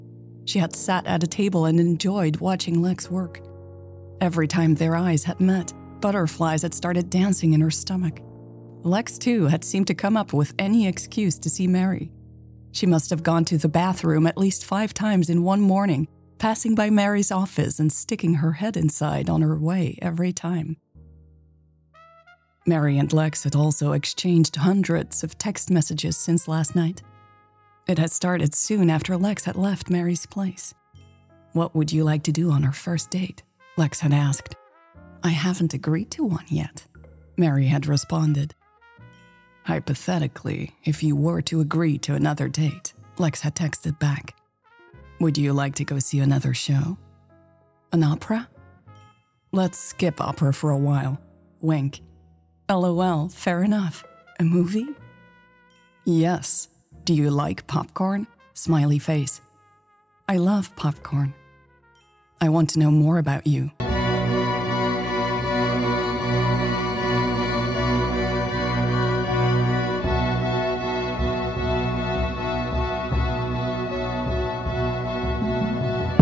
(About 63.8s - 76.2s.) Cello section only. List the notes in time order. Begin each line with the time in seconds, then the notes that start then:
63.88 B2
64.66 B2
65.43 B2
66.20 B2
66.96 B2
67.73 B2
68.51 B2
69.28 B2
70.04 B2
70.81 B2
71.57 B2
72.34 B2
73.12 B2
73.88 B2
74.66 B2
75.42 B2